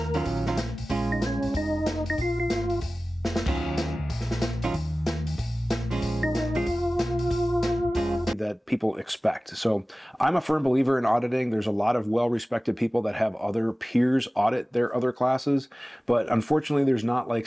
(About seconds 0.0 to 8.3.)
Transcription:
Already playing: D#2 A#4
0.14 D#3 F#3 C#4 F4, open hi-hat
0.25 A#1, kick, open hi-hat
0.46 D#3 F#3 C#4 F4, snare
0.57 snare, closed hi-hat
0.78 A#1, open hi-hat
0.89 A#1 G#3 C#4 F4, kick, open hi-hat
1.12 D#4
1.22 snare, closed hi-hat
1.26 C#4
1.42 A#1, open hi-hat
1.54 F1 D#4, kick, open hi-hat
1.86 snare, closed hi-hat
2.06 open hi-hat
2.10 D#4
2.18 A#1 F4, kick, open hi-hat
2.40 F4
2.50 G#1, snare, closed hi-hat
2.70 open hi-hat
2.81 F1, kick, open hi-hat
3.25 snare
3.36 snare
3.46 D#2 D#3 F#3 C#4 F4, kick, crash
3.78 snare, closed hi-hat
3.98 D2
4.09 A#1, kick, open hi-hat
4.21 snare
4.31 snare
4.42 snare, closed hi-hat
4.62 D#3 F#3 C#4 F4, open hi-hat
4.74 D#2, kick, open hi-hat
5.06 snare, closed hi-hat
5.27 open hi-hat
5.38 A#1, kick, open hi-hat
5.70 snare, closed hi-hat
5.90 F3 G#3 C#4, open hi-hat
6.02 A#1, kick, open hi-hat
6.23 D#4
6.35 snare, closed hi-hat
6.55 F3 G#3 C#4 F4, open hi-hat
6.66 F1, kick, open hi-hat
6.98 B1, snare, closed hi-hat
7.19 open hi-hat
7.30 A#1, kick, open hi-hat
7.63 snare, closed hi-hat
7.83 A#1
7.94 F1 F3 G#3 C#4, kick, open hi-hat
8.27 F3 G#3 C#4, snare, closed hi-hat

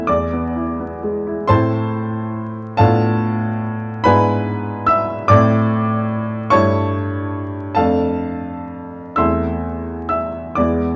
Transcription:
Already playing: E2 A3 B3 E4 A4 B4 E5
0.07 E2 D5 D6
0.33 B3
0.56 E4
0.80 B3
1.03 G#3
1.27 E4
1.48 A2 A3 C4 E4 C5 A5 C6
2.77 A2 B3 D4 F4 A4 F5 A5
4.04 G#2 B3 D4 E4 B4 G#5 B5
4.87 E5 E6
5.28 A2 A3 C4 E4 D5 D6
6.50 G2 A3 E4 C#5 A5 C#6
7.75 F2 A3 D4 A4 F5 A5
9.16 E2 A3 C4 E4 E5 C6 E6
10.09 E5 E6
10.55 E2 G#3 B3 E4 D5 D6

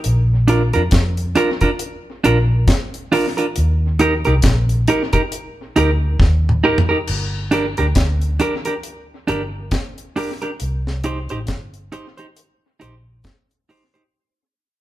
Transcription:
0.04 A#1, closed hi-hat
0.48 D4 F4 A#4, closed hi-hat
0.73 F2 D4 F4 A#4, closed hi-hat
0.91 F2, kick, snare, closed hi-hat
1.17 closed hi-hat
1.35 D4 F4 A#4, closed hi-hat
1.61 D4 F4 A#4, kick, closed hi-hat
1.79 closed hi-hat
2.24 A#1 D4 F4 A#4, closed hi-hat
2.68 kick, snare, closed hi-hat
2.94 closed hi-hat
3.12 D4 F4 A#4, open hi-hat
3.37 D4 F4 A#4, closed hi-hat
3.56 D#2, closed hi-hat
3.99 D#4 G4 A#4, closed hi-hat
4.25 C2 D#4 G4 A#4, closed hi-hat
4.42 A#1, kick, snare, closed hi-hat
4.69 closed hi-hat
4.88 D#4 G4 A#4, closed hi-hat
5.13 D#4 G4 A#4, kick, closed hi-hat
5.32 closed hi-hat
5.76 D2 D#4 G4 A#4, closed hi-hat
6.20 D#2, kick, snare
6.49 mid tom
6.64 D#4 G4 A#4
6.78 floor tom
6.89 D#4 G4 A#4
7.07 G1, crash
7.51 D4 G4 A#4, closed hi-hat
7.77 D2 D4 G4 A#4, closed hi-hat
7.95 D2, kick, snare, closed hi-hat
8.21 closed hi-hat
8.40 D4 G4 A#4, closed hi-hat
8.65 D4 G4 A#4, closed hi-hat
8.83 closed hi-hat
9.27 G1 D4 G4 A#4, closed hi-hat
9.71 kick, snare, closed hi-hat
9.98 closed hi-hat
10.16 D4 G4 A#4, open hi-hat
10.42 D4 G4 A#4, closed hi-hat
10.60 C2, closed hi-hat
10.87 snare
11.04 D#4 G4 C5, closed hi-hat
11.29 A1 D#4 G4 C5, closed hi-hat
11.47 G1, kick, snare, closed hi-hat
11.74 closed hi-hat
11.92 D#4 G4 C5, closed hi-hat
12.17 D#4 G4 C5, closed hi-hat
12.37 closed hi-hat
12.80 A#1 D#4 G4 C5, closed hi-hat
13.24 kick, snare, closed hi-hat
13.51 closed hi-hat
13.69 D#4 G4 C5, open hi-hat
13.94 D#4 G4 C5, closed hi-hat

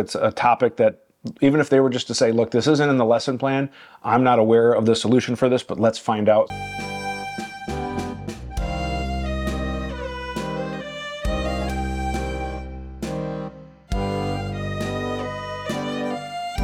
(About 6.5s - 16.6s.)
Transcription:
Already playing: G1 G5
6.78 D3 G3 B3, snare
7.38 snare
7.67 D2 D3 G3 B3, snare
7.91 F1
7.98 snare
8.14 G1
8.28 snare
8.36 B1
8.50 G5
8.57 C2 D#3 G3 C4 F5, kick, ride
9.18 F5
9.23 D#5
9.46 D#3 G3 C4, snare, ride
9.91 B4
10.35 D#3 G3 C4, snare, ride
10.57 C5
10.73 D#5
10.79 D5
11.23 C2 D#3 G3 C4 D#5, kick, ride
11.45 F5
11.61 G#5
11.68 G5, ride
12.14 D#3 G3 C4, snare, ride
13.02 D#3 G3 C4, snare, ride
13.90 G1 D3 G3 B3 F5, kick, ride
13.99 G5
14.07 F5
14.16 G5
14.25 F5
14.33 G5
14.40 F5
14.51 D#5 F5
14.59 D#5
14.80 D3 G3 B3, snare, ride
15.21 B4
15.66 D3 G3 D5, snare, ride
15.70 B3
15.75 C5
15.84 D5
15.88 D#5
16.05 G5
16.11 F5
16.55 G1 D3 G3 B3 G5, kick, ride

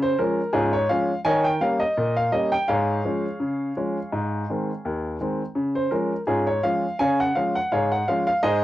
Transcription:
Already playing: C#3
0.02 C5
0.19 F3 G#3 C#4 A#4
0.53 G#2 C#4 F4 G#4
0.73 C#5
0.89 F3 G#3 C#4 F5
1.25 D#3 C#5 D#5 G#5
1.44 G5
1.61 G3 A#3 C#4 F5
1.80 D#5
1.97 A#2
2.17 F5
2.32 G3 A#3 C#4 D#5
2.52 G5
2.68 G#2 G#4 C#5 F5
3.05 F3 G#3 C#4
3.40 C#3
3.77 F3 G#3 C#4
4.13 G#2
4.50 D#3 G#3 C4
4.85 D#2
5.21 D#3 G#3 C4
5.55 C#3
5.75 C5
5.91 F3 G#3 C#4 A#4
6.27 G#2 C#4 F4 G#4
6.47 C#5
6.63 F3 G#3 C#4 F5
6.99 C#3 C#5 F5 G#5
7.20 F#5
7.35 F3 G#3 C#4 F5
7.55 F#5
7.72 G#2 G#4 C#5 F5
7.92 F#5
8.08 F3 G#3 C#4 F5
8.27 F5
8.43 G#2 G#4 C5 D#5

